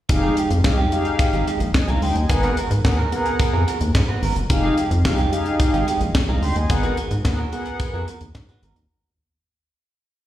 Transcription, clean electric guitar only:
0.09 muted clean electric guitar stroke soft
0.23 0.35 G#3 medium
0.23 0.36 D#4 medium
0.23 0.38 G#4 medium
0.36 0.52 G#3 medium
0.36 0.50 D#4 medium
0.36 0.49 G4 medium
0.50 muted clean electric guitar stroke soft
0.64 muted clean electric guitar stroke soft
0.78 0.90 G#3 medium
0.78 0.91 D#4 medium
0.78 0.92 G4 medium
0.91 1.07 G#3 medium
0.91 1.05 D#4 medium
0.91 1.04 G4 medium
1.05 muted clean electric guitar stroke soft
1.19 muted clean electric guitar stroke soft
1.33 1.45 G#3 soft
1.33 1.46 D#4 medium
1.33 1.47 G4 medium
1.47 1.66 G#3 medium
1.47 1.60 D#4 medium
1.47 1.59 G4 loud
1.60 muted clean electric guitar stroke soft
1.74 muted clean electric guitar stroke soft
1.88 2.00 G#3 medium
1.88 2.01 D#4 medium
1.88 2.03 G#4 medium
2.02 2.17 G#3 medium
2.02 2.16 D#4 medium
2.02 2.14 G4 medium
2.16 muted clean electric guitar stroke soft
2.29 muted clean electric guitar stroke soft
2.43 2.56 B3 medium
2.43 2.57 F#4 medium
2.43 2.58 B4 medium
2.57 2.72 B3 medium
2.57 2.71 F#4 medium
2.57 2.70 A#4 medium
2.71 muted clean electric guitar stroke soft
2.85 muted clean electric guitar stroke soft
2.98 3.11 B3 medium
2.98 3.11 F#4 medium
2.98 3.12 A#4 medium
3.12 3.27 B3 medium
3.12 3.26 F#4 medium
3.12 3.25 A#4 medium
3.26 muted clean electric guitar stroke soft
3.40 muted clean electric guitar stroke soft
3.53 3.66 B3 medium
3.53 3.67 F#4 medium
3.53 3.67 A#4 medium
3.67 3.87 B3 medium
3.67 3.81 F#4 medium
3.67 3.80 A#4 medium
3.81 muted clean electric guitar stroke soft
3.95 muted clean electric guitar stroke soft
4.08 4.20 B3 medium
4.08 4.21 F#4 medium
4.08 4.23 B4 medium
4.22 4.37 B3 medium
4.22 4.36 F#4 medium
4.22 4.34 A#4 medium
4.36 muted clean electric guitar stroke soft
4.49 muted clean electric guitar stroke soft
4.63 4.76 G#3 medium
4.63 4.77 D#4 medium
4.63 4.78 G#4 medium
4.77 4.92 G#3 medium
4.77 4.91 D#4 medium
4.77 4.89 G4 medium
4.91 muted clean electric guitar stroke soft
5.04 muted clean electric guitar stroke soft
5.18 5.30 G#3 medium
5.18 5.31 D#4 medium
5.18 5.32 G4 medium
5.32 5.47 G#3 medium
5.32 5.45 D#4 medium
5.32 5.44 G4 medium
5.46 muted clean electric guitar stroke medium
5.59 muted clean electric guitar stroke soft
5.73 5.86 G#3 medium
5.73 5.87 D#4 medium
5.73 5.87 G4 medium
5.87 6.07 G#3 medium
5.87 6.01 D#4 medium
5.87 6.00 G4 medium
6.01 muted clean electric guitar stroke medium
6.15 muted clean electric guitar stroke soft
6.29 6.41 G#3 medium
6.29 6.42 D#4 medium
6.29 6.43 G#4 medium
6.42 6.57 G#3 medium
6.42 6.56 D#4 medium
6.42 6.55 G4 medium
6.56 muted clean electric guitar stroke soft
6.70 muted clean electric guitar stroke soft
6.83 6.96 B3 medium
6.83 6.97 F#4 medium
6.83 6.98 B4 medium
6.97 7.13 B3 medium
6.97 7.11 F#4 medium
6.97 7.10 A#4 medium
7.11 muted clean electric guitar stroke soft
7.25 muted clean electric guitar stroke soft
7.38 7.51 B3 medium
7.38 7.52 F#4 medium
7.38 7.52 A#4 medium
7.52 7.67 B3 medium
7.52 7.66 F#4 medium
7.52 7.65 A#4 medium
7.66 muted clean electric guitar stroke soft
7.80 muted clean electric guitar stroke soft
7.94 8.06 B3 medium
7.94 8.07 F#4 medium
7.94 8.08 A#4 medium
8.07 8.27 B3 medium
8.07 8.21 F#4 medium
8.07 8.20 A#4 medium
8.21 muted clean electric guitar stroke soft
8.35 muted clean electric guitar stroke soft
8.49 8.61 B3 medium
8.49 8.62 F#4 medium
8.49 8.64 B4 medium
8.62 8.78 B3 medium
8.62 8.76 F#4 medium
8.62 8.75 A#4 medium
8.76 muted clean electric guitar stroke soft

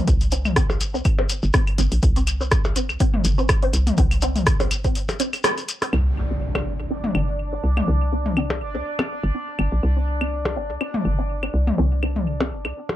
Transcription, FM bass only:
0.08 0.82 C2 loud
0.81 0.96 G1 loud
0.94 1.02 C2 loud
1.43 1.51 G1 medium
1.78 1.88 G1 medium
1.92 2.00 A#1 medium
2.03 2.77 C2 loud
2.76 2.91 G1 loud
2.89 2.97 C2 loud
3.25 3.68 G1 medium
3.73 3.92 C2 medium
3.98 4.73 C2 loud
4.71 4.86 G1 medium
4.84 4.92 C2 loud
5.93 6.68 C2 loud
6.66 6.81 G1 loud
6.80 6.87 C2 medium
7.15 7.59 G1 medium
7.64 7.82 C2 medium
7.88 8.63 C2 loud
8.61 8.76 G1 medium
8.75 8.83 C2 loud
9.23 9.31 G1 medium
9.59 9.68 G1 medium
9.72 9.80 A#1 medium
9.83 10.58 C2 loud
10.56 10.71 G1 loud
10.70 10.78 C2 loud
11.05 11.49 G1 medium
11.54 11.72 C2 medium
11.78 12.53 C2 loud
12.51 12.66 G1 medium
12.65 12.73 C2 loud

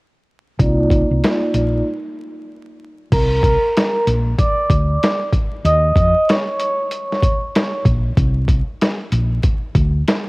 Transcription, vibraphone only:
0.59 1.49 A#3 medium
0.59 1.50 D#4 medium
0.59 1.50 F4 medium
0.59 1.50 D5 medium
1.54 1.79 A#3 medium
1.54 1.79 D#4 medium
1.54 1.79 F4 medium
1.54 1.79 D5 medium
3.12 4.03 A#4 loud
3.12 4.03 A#5 medium
4.38 5.29 D5 medium
4.38 5.29 D6 medium
5.65 6.30 D#5 loud
5.65 6.24 D#6 medium
6.28 7.82 C#5 medium
6.28 7.82 C#6 medium

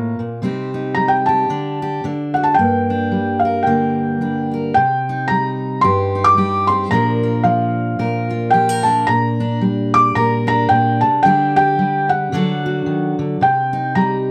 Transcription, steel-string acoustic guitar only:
0.00 0.19 A2 medium
0.00 0.42 A#3 medium
0.00 0.40 F4 medium
0.19 0.42 A#2 medium
0.42 1.49 C3 medium
0.42 0.95 G3 soft
0.42 1.49 C4 medium
0.42 0.73 D#4 soft
0.42 1.27 G4 medium
0.74 1.48 D#4 medium
0.96 1.48 G3 medium
1.29 1.81 G4 medium
1.50 2.02 D3 medium
1.50 2.02 D4 medium
1.82 2.05 G4 medium
2.04 2.56 D3 medium
2.04 2.56 D4 soft
2.36 2.56 F#4 medium
2.58 4.75 G2 medium
2.58 3.66 A#3 soft
2.90 4.21 D4 soft
3.12 4.20 G3 medium
3.45 4.52 A#4 medium
3.66 4.72 D3 medium
3.66 4.75 A#3 soft
4.21 4.73 G3 medium
4.21 4.76 D4 soft
4.54 4.73 A#4 medium
4.77 5.84 C3 medium
5.09 6.14 D#4 medium
5.30 6.36 G3 medium
5.84 6.90 G2 medium
5.84 6.36 G4 medium
6.15 6.89 D#4 medium
6.37 6.89 G3 medium
6.37 6.92 G4 medium
6.69 6.89 C4 medium
6.91 7.99 A#2 medium
6.91 7.43 F3 medium
6.91 8.85 D4 medium
6.91 7.22 F4 medium
6.91 7.99 A#4 medium
7.23 8.29 F4 medium
7.44 8.53 F3 medium
7.99 9.05 A#2 medium
7.99 8.53 A#4 medium
8.31 9.05 F4 medium
8.54 9.08 F3 medium
8.54 8.69 G4 medium
8.69 9.08 A#4 soft
8.86 9.40 D4 medium
9.09 10.14 A#2 medium
9.40 10.46 D4 medium
9.61 11.22 G3 medium
10.15 10.69 A#2 medium
10.15 11.22 A#4 medium
10.47 11.25 D4 medium
10.70 11.02 A#2 medium
11.02 11.24 C3 medium
11.25 12.30 D3 medium
11.25 11.78 G3 medium
11.25 12.31 D4 medium
11.25 11.55 G4 medium
11.56 12.33 G4 medium
11.79 12.30 G3 medium
12.32 12.86 D3 medium
12.32 13.39 F#3 medium
12.32 13.39 D4 medium
12.32 12.65 F#4 medium
12.32 13.40 A4 medium
12.66 13.39 F#4 medium
12.86 13.18 D#3 medium
13.19 13.41 D3 medium
13.41 14.30 C3 medium
13.73 14.30 D#4 medium
13.96 14.30 G3 medium

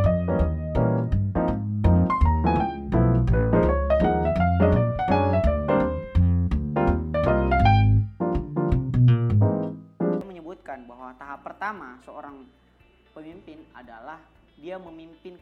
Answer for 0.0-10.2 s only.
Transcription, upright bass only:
0.04 0.38 F2 medium
0.39 0.74 D#2 medium
0.75 1.10 A#2 medium
1.12 1.34 G2 medium
1.35 muted upright bass stroke soft
1.48 1.83 G#2 medium
1.84 2.06 F2 medium
2.09 muted upright bass stroke soft
2.21 2.55 D#2 loud
2.56 2.91 C#2 medium
2.92 3.27 B1 medium
3.27 3.62 A1 medium
3.63 3.99 C#2 medium
4.00 4.35 D#2 medium
4.36 4.71 F2 loud
4.72 4.94 A#2 medium
4.95 muted upright bass stroke soft
5.08 5.43 F#2 medium
5.44 5.79 D2 loud
5.80 6.02 D#2 medium
6.02 muted upright bass stroke soft
6.15 6.51 F2 medium
6.51 6.87 D2 loud
6.87 7.23 D#2 medium
7.23 7.59 C2 loud
7.59 7.95 G#1 loud
8.35 8.67 D3 medium
8.72 8.93 C3 medium
8.94 9.08 B2 medium
9.08 9.29 A#2 medium
9.30 9.42 G#2 medium

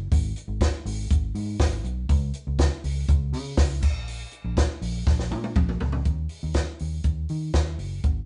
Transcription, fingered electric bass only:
0.12 0.32 G#1 loud
0.48 0.68 G#1 medium
0.85 1.06 G#1 loud
1.10 1.31 G#1 loud
1.35 1.55 G#2 medium
1.60 1.80 G#1 medium
1.84 2.05 B1 loud
2.09 2.30 C#2 loud
2.47 2.67 C#2 medium
2.84 3.04 C#2 medium
3.08 3.34 C#2 loud
3.33 3.53 C#3 loud
3.58 3.83 C#2 medium
3.83 4.23 A#1 loud
4.44 4.65 A#1 loud
4.82 5.02 A#1 medium
5.07 5.33 A#1 loud
5.31 5.52 A#2 loud
5.56 5.76 A#1 medium
5.81 6.01 C#2 medium
6.05 6.26 D#2 medium
6.43 6.63 D#2 medium
6.81 7.01 D#2 medium
7.04 7.25 D#2 medium
7.30 7.50 D#3 medium
7.54 7.75 D#2 medium
7.78 7.99 F#1 medium
8.04 8.24 G#1 loud

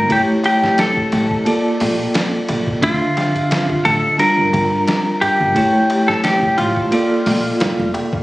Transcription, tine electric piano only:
0.00 0.12 G3 medium
0.00 0.12 A#3 medium
0.00 0.12 D4 medium
0.00 0.12 F4 medium
0.09 1.40 A3 medium
0.09 1.41 E4 medium
0.09 1.41 G4 medium
0.09 1.42 C#5 medium
1.45 2.76 A#3 medium
1.45 2.77 F4 medium
1.45 2.77 A4 medium
1.45 2.78 D5 medium
2.81 4.12 D3 medium
2.81 4.13 D4 medium
2.81 4.14 F4 medium
2.81 4.14 E5 medium
4.18 5.49 G3 medium
4.18 5.50 D4 medium
4.18 5.50 F4 medium
4.18 5.51 A#4 medium
5.55 6.85 A3 medium
5.55 6.86 E4 medium
5.55 6.86 G4 medium
5.55 6.87 C#5 medium
6.91 8.22 A#3 medium
6.91 8.22 F4 medium
6.91 8.22 A4 medium
6.91 8.22 D5 medium

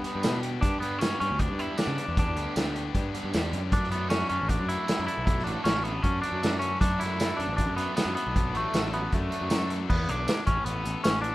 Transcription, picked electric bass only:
0.15 0.23 G2 medium
0.24 0.58 B2 medium
0.63 1.13 G2 medium
1.21 1.30 G2 medium
1.31 1.47 D2 medium
1.50 1.67 G2 medium
1.87 1.96 C#3 medium
2.08 2.37 E2 medium
2.37 2.45 D2 medium
2.56 2.90 D2 medium
2.95 3.11 G2 medium
3.24 3.32 G2 medium
3.35 3.52 E2 medium
3.53 3.70 F#2 medium
3.73 4.23 F#2 medium
4.30 4.39 F#2 medium
4.42 4.58 A1 medium
4.60 4.77 F#2 medium
4.99 5.07 F#2 medium
5.18 5.47 B1 medium
5.47 5.55 A1 medium
5.65 5.99 A1 medium
6.04 6.21 F#2 medium
6.32 6.41 F#2 medium
6.43 6.77 F#2 medium
6.81 7.31 F#2 medium
7.40 7.47 F#2 medium
7.48 7.65 A1 medium
7.67 7.84 F#2 medium
8.06 8.15 F#2 medium
8.27 8.55 B1 medium
8.55 8.64 A1 medium
8.74 9.08 A1 medium
9.13 9.30 F#2 medium
9.41 9.50 F#2 medium
9.50 9.84 F#2 medium
9.90 10.07 E2 medium
10.08 10.26 B1 medium
10.48 10.56 A1 medium
10.65 10.83 A1 medium
10.86 10.94 A1 medium
11.06 11.31 A1 medium

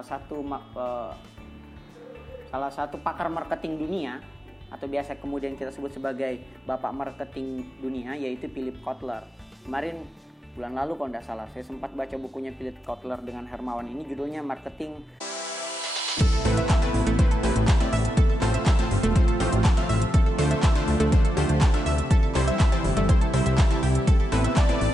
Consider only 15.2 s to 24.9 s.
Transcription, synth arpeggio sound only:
16.20 16.29 A4 loud
16.20 16.29 A5 medium
16.33 16.38 A4 medium
16.33 16.38 A5 medium
16.45 16.48 A4 medium
16.45 16.48 A5 medium
16.57 16.63 E5 medium
16.57 16.63 E6 medium
16.70 16.78 E5 loud
16.70 16.78 E6 medium
16.82 16.90 A5 medium
16.82 16.90 A6 medium
17.07 17.12 A3 loud
17.07 17.12 A4 medium
17.19 17.24 C5 medium
17.19 17.24 C6 medium
17.31 17.37 A4 medium
17.31 17.37 A5 medium
17.43 17.52 G4 medium
17.43 17.52 G5 medium
17.68 17.71 A5 medium
17.68 17.71 A6 medium
17.80 17.84 E5 medium
17.80 17.84 E6 medium
17.93 17.98 E5 loud
17.93 17.98 E6 medium
18.17 18.26 A4 loud
18.17 18.26 A5 medium
18.30 18.35 A4 medium
18.30 18.35 A5 medium
18.42 18.45 A4 medium
18.42 18.45 A5 medium
18.54 18.60 E5 medium
18.54 18.60 E6 medium
18.66 18.75 E5 loud
18.66 18.75 E6 medium
18.79 18.87 A5 medium
18.79 18.87 A6 medium
19.03 19.09 A3 loud
19.03 19.09 A4 medium
19.16 19.21 C5 medium
19.16 19.21 C6 medium
19.28 19.33 A4 medium
19.28 19.33 A5 medium
19.40 19.49 G4 medium
19.40 19.49 G5 medium
19.65 19.68 A5 medium
19.65 19.68 A6 medium
19.77 19.80 E5 medium
19.77 19.80 E6 medium
19.89 19.95 E5 loud
19.89 19.95 E6 medium
20.14 20.22 A4 loud
20.14 20.22 A5 medium
20.26 20.32 A4 medium
20.26 20.32 A5 medium
20.38 20.42 A4 medium
20.38 20.42 A5 medium
20.51 20.56 E5 medium
20.51 20.56 E6 medium
20.63 20.71 E5 loud
20.63 20.71 E6 medium
20.75 20.84 A5 medium
20.75 20.84 A6 medium
21.00 21.06 A3 loud
21.00 21.06 A4 medium
21.12 21.18 C5 medium
21.12 21.18 C6 medium
21.25 21.30 A4 medium
21.25 21.30 A5 medium
21.37 21.45 G4 medium
21.37 21.45 G5 medium
21.61 21.65 A5 medium
21.61 21.65 A6 medium
21.74 21.77 E5 medium
21.74 21.77 E6 medium
21.86 21.92 E5 loud
21.86 21.92 E6 medium
22.11 22.19 A4 loud
22.11 22.19 A5 medium
22.23 22.28 A4 medium
22.23 22.28 A5 medium
22.35 22.39 A4 medium
22.35 22.39 A5 medium
22.48 22.53 E5 medium
22.48 22.53 E6 medium
22.60 22.68 E5 loud
22.60 22.68 E6 medium
22.72 22.80 A5 medium
22.72 22.80 A6 medium
22.97 23.02 A3 loud
22.97 23.02 A4 medium
23.09 23.15 C5 medium
23.09 23.15 C6 medium
23.21 23.27 A4 medium
23.21 23.27 A5 medium
23.34 23.39 E5 medium
23.34 23.39 E6 medium
23.46 23.54 E5 medium
23.46 23.54 E6 medium
23.58 23.62 A4 medium
23.58 23.62 A5 medium
23.71 23.76 A5 medium
23.71 23.76 A6 medium
23.83 23.91 G4 medium
23.83 23.91 G5 medium
24.07 24.16 A4 loud
24.07 24.16 A5 medium
24.20 24.25 A4 medium
24.20 24.25 A5 medium
24.32 24.35 A4 medium
24.32 24.35 A5 medium
24.44 24.50 E5 medium
24.44 24.50 E6 medium
24.57 24.65 E5 loud
24.57 24.65 E6 medium
24.69 24.77 A5 medium
24.69 24.77 A6 medium

